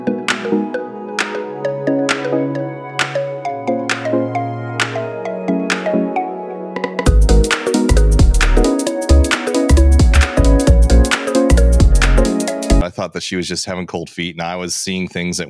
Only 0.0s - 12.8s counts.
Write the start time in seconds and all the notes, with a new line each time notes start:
Already playing: G#3 B3 D#4 F#4 G#4 A#4 B4 G#5
0.07 G#3 B3 D#4 F#4 A#4 B4
0.29 clap
0.34 C#5 F#5
0.45 A#4
0.52 G#3 B3 D#4 F#4 A#4
0.74 B4
1.20 clap
1.35 B4
1.42 C#3 E4 G#4
1.65 C#5
1.70 B5
1.87 C#4 E4 G#4 B4 C#5 D#5
2.10 clap
2.25 B4
2.32 C#4 E4 G#4 B4 D#5
2.55 C#5
3.00 clap
3.15 C#5
3.45 A#2 C#4 F4 A#4 F5 C6
3.67 A#3 C#4 F4 G#4 C5 F5
3.79 G#5
3.90 clap
4.05 D#5
4.13 A#3 C#4 F4 G#4 C5
4.35 F5
4.81 clap
4.95 E5
5.03 F#3 E4 F#4 A4 C#5
5.25 E5
5.48 F#3 A3 C#4 E4 G#4 E5
5.71 clap
5.86 D#5
5.93 F#3 A3 C#4 E4 G#4
6.16 F#5
6.76 cross-stick
6.84 cross-stick
6.99 cross-stick
7.06 G#1 B3 D#4 F#4 G#4 A#4 B4 C#5, kick, closed hi-hat, cabasa
7.22 F#5, cabasa
7.29 G#1 G#3 B3 D#4 F#4 G#4 A#4 B4, open hi-hat
7.44 closed hi-hat, cabasa
7.52 clap, closed hi-hat, cabasa
7.67 F#4 A#4, cabasa
7.74 G#3 B3 D#4 F#4 A#4, open hi-hat
7.89 G#1, kick, cross-stick, closed hi-hat, cabasa
7.97 G#4 B4, closed hi-hat, cabasa
8.12 cabasa
8.19 D#1, kick, open hi-hat
8.34 closed hi-hat, cabasa
8.42 clap, closed hi-hat, cabasa
8.57 G#3 B3 D#4 F#4 G#4 A#4 B4, cabasa
8.64 B3 C#4 E4 G#4 B4 D#5, open hi-hat
8.79 closed hi-hat, cabasa
8.87 E4 C#5, closed hi-hat, cabasa
9.02 cabasa
9.09 C#2 C#4 E4 G#4 B4 C#5 D#5, open hi-hat
9.24 closed hi-hat, cabasa
9.32 clap, closed hi-hat, cabasa
9.47 G#4 B4, cabasa
9.54 C#4 E4 G#4 B4 D#5, open hi-hat
9.69 C#2, kick, cross-stick, closed hi-hat, cabasa
9.77 E4 C#5, closed hi-hat, cabasa
9.92 cabasa
9.99 kick, open hi-hat
10.14 C#2, clap, closed hi-hat, cabasa
10.22 clap, closed hi-hat, cabasa
10.37 G#1 C#4 E4 G#4 B4 C#5 D#5, kick, cabasa
10.44 G#1 C#4 E4 G#4 B4 D#5, open hi-hat
10.60 open hi-hat, cabasa
10.67 A#1 A#3 C#4 F4 A#4 C#5, kick, closed hi-hat, cabasa
10.82 cabasa
10.90 A#1 A#3 C#4 F4 G#4 A#4 C5 C#5, open hi-hat
11.05 closed hi-hat, cabasa
11.12 clap, closed hi-hat, cabasa
11.27 G#4 C5, cabasa
11.35 A#3 C#4 F4 G#4 C5, open hi-hat
11.39 G#5
11.50 A#1, kick, cross-stick, closed hi-hat, cabasa
11.57 A#4 C#5, closed hi-hat, cabasa
11.73 cabasa
11.80 F1, kick, open hi-hat
11.95 closed hi-hat, cabasa
12.03 clap, closed hi-hat, cabasa
12.17 A#3 C#4 F4 G#4 A4 C5 C#5, cabasa
12.25 F#3 A3 C#4 E4 G#4 B4, open hi-hat
12.40 closed hi-hat, cabasa
12.48 C#5 E5, closed hi-hat, cabasa
12.63 open hi-hat, cabasa
12.70 F#1 F#3 A3 C#4 E4 G#4 C#5 E5, open hi-hat